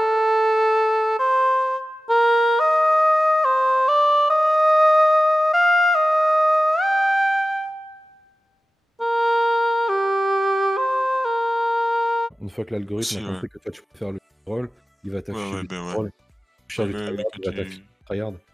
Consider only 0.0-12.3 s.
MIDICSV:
0, 0, Header, 1, 2, 480
1, 0, Start_track
1, 0, Tempo, 820793
1, 693, Tempo, 896861
1, 1173, Time_signature, 4, 2, 24, 8
1, 1173, Tempo, 950872
1, 1653, Tempo, 828729
1, 3093, Tempo, 865801
1, 4533, Tempo, 887574
1, 5973, Tempo, 975610
1, 6453, Tempo, 1084991
1, 6694, End_track
2, 0, Start_track
2, 0, Title_t, "Cor anglais"
2, 0, Program_c, 0, 69
2, 0, Note_on_c, 0, 69, 100
2, 693, Note_off_c, 0, 69, 0
2, 696, Note_on_c, 0, 72, 107
2, 1004, Note_off_c, 0, 72, 0
2, 1179, Note_on_c, 0, 70, 110
2, 1432, Note_on_c, 0, 75, 110
2, 1439, Note_off_c, 0, 70, 0
2, 1893, Note_on_c, 0, 72, 110
2, 1901, Note_off_c, 0, 75, 0
2, 2146, Note_on_c, 0, 74, 108
2, 2155, Note_off_c, 0, 72, 0
2, 2381, Note_off_c, 0, 74, 0
2, 2386, Note_on_c, 0, 75, 118
2, 3083, Note_off_c, 0, 75, 0
2, 3101, Note_on_c, 0, 77, 111
2, 3331, Note_on_c, 0, 75, 106
2, 3339, Note_off_c, 0, 77, 0
2, 3811, Note_on_c, 0, 79, 99
2, 3819, Note_off_c, 0, 75, 0
2, 4290, Note_off_c, 0, 79, 0
2, 5014, Note_on_c, 0, 70, 98
2, 5489, Note_on_c, 0, 67, 88
2, 5498, Note_off_c, 0, 70, 0
2, 5969, Note_on_c, 0, 72, 86
2, 5977, Note_off_c, 0, 67, 0
2, 6203, Note_on_c, 0, 70, 75
2, 6210, Note_off_c, 0, 72, 0
2, 6694, Note_off_c, 0, 70, 0
2, 6694, End_track
0, 0, End_of_file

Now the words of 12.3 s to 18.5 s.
Une fois que l'algorithme Si, a ouais. compris que toi tu peux faire le rôle, il va t'afficher ouais, du ben ouais. il va t'afficher tryhard.